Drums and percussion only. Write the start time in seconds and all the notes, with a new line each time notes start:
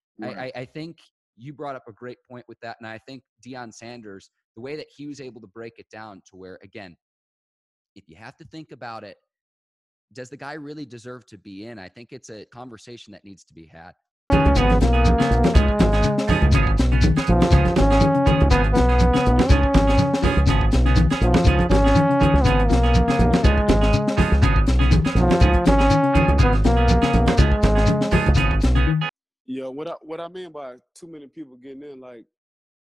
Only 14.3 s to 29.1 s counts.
14.31 kick, closed hi-hat, high conga, low conga, shekere
14.45 closed hi-hat, low conga
14.56 kick, closed hi-hat, shekere
14.70 snare, closed hi-hat, high conga
14.81 snare, closed hi-hat, shekere
14.94 closed hi-hat
15.05 closed hi-hat, high conga, shekere
15.20 snare, closed hi-hat
15.31 closed hi-hat, shekere
15.44 snare, closed hi-hat, high conga
15.55 kick, closed hi-hat, low conga, shekere
15.68 kick
15.79 kick, snare, closed hi-hat, high conga, shekere
15.92 snare, closed hi-hat
16.03 closed hi-hat, shekere
16.18 snare
16.28 kick, open hi-hat, high conga, low conga, shekere
16.42 closed hi-hat, low conga
16.52 kick, closed hi-hat, shekere
16.67 kick
16.78 snare, closed hi-hat, shekere
16.92 closed hi-hat
17.01 closed hi-hat, high conga, shekere
17.16 snare, closed hi-hat
17.26 closed hi-hat, high conga, shekere
17.41 snare, closed hi-hat, high conga
17.51 kick, snare, closed hi-hat, low conga, shekere
17.65 kick, snare, closed hi-hat, high conga
17.76 snare, closed hi-hat, high conga, shekere
17.90 snare, closed hi-hat
18.00 closed hi-hat, high conga, shekere
18.15 closed hi-hat
18.26 kick, closed hi-hat, high conga, low conga, shekere
18.40 closed hi-hat, low conga
18.51 kick, closed hi-hat, shekere
18.64 closed hi-hat
18.75 snare, closed hi-hat, shekere
18.89 snare, closed hi-hat
18.99 closed hi-hat, high conga, shekere
19.14 snare, closed hi-hat
19.26 closed hi-hat, shekere
19.39 snare, closed hi-hat, high conga
19.49 kick, snare, closed hi-hat, low conga, shekere
19.63 kick
19.74 kick, snare, closed hi-hat, high conga, shekere
19.88 snare, closed hi-hat
19.98 snare, closed hi-hat, high conga, shekere
20.14 snare
20.22 kick, open hi-hat, high conga, low conga, shekere
20.38 closed hi-hat
20.46 kick, snare, closed hi-hat, shekere
20.61 kick
20.72 snare, closed hi-hat, shekere
20.86 snare, closed hi-hat
20.95 closed hi-hat, high conga, shekere
21.10 snare, closed hi-hat
21.21 closed hi-hat, shekere
21.34 snare, closed hi-hat, high conga
21.44 kick, closed hi-hat, low conga, shekere
21.59 kick, closed hi-hat, high conga
21.70 snare, closed hi-hat, high conga, shekere
21.85 snare, closed hi-hat
21.95 closed hi-hat, high conga, shekere
22.11 closed hi-hat
22.20 kick, closed hi-hat, high conga, low conga, shekere
22.36 snare, closed hi-hat
22.44 kick, closed hi-hat, shekere
22.60 closed hi-hat
22.69 snare, closed hi-hat, shekere
22.84 snare, closed hi-hat
22.94 closed hi-hat, high conga, shekere
23.08 snare, closed hi-hat
23.19 closed hi-hat, high conga, shekere
23.33 snare, closed hi-hat, high conga
23.44 kick, closed hi-hat, low conga, shekere
23.58 kick
23.69 kick, snare, closed hi-hat, high conga, shekere
23.82 snare, closed hi-hat
23.93 closed hi-hat, shekere
24.07 snare
24.17 kick, open hi-hat, high conga, low conga, shekere
24.32 snare, closed hi-hat
24.42 kick, closed hi-hat, shekere
24.56 kick
24.67 snare, closed hi-hat, shekere
24.81 snare, closed hi-hat
24.92 closed hi-hat, high conga, shekere
25.05 snare, closed hi-hat
25.16 snare, closed hi-hat, high conga, shekere
25.30 snare, closed hi-hat, high conga
25.40 kick, closed hi-hat, low conga, shekere
25.53 kick, closed hi-hat
25.65 snare, closed hi-hat, high conga, shekere
25.79 snare, closed hi-hat
25.90 closed hi-hat, shekere
26.04 closed hi-hat
26.15 kick, closed hi-hat, high conga, low conga, shekere
26.28 closed hi-hat, low conga
26.39 kick, closed hi-hat, shekere
26.53 snare, closed hi-hat
26.64 snare, closed hi-hat, shekere
26.77 closed hi-hat
26.88 closed hi-hat, high conga, shekere
27.02 snare, closed hi-hat
27.13 closed hi-hat, high conga, shekere
27.26 snare, closed hi-hat, high conga
27.37 kick, closed hi-hat, low conga, shekere
27.52 kick
27.62 kick, snare, closed hi-hat, high conga, shekere
27.76 snare, closed hi-hat
27.86 closed hi-hat, high conga, shekere
28.01 snare
28.11 kick, open hi-hat, high conga, low conga, shekere
28.26 closed hi-hat, low conga
28.35 kick, closed hi-hat, shekere
28.51 kick
28.61 snare, closed hi-hat, shekere
28.76 closed hi-hat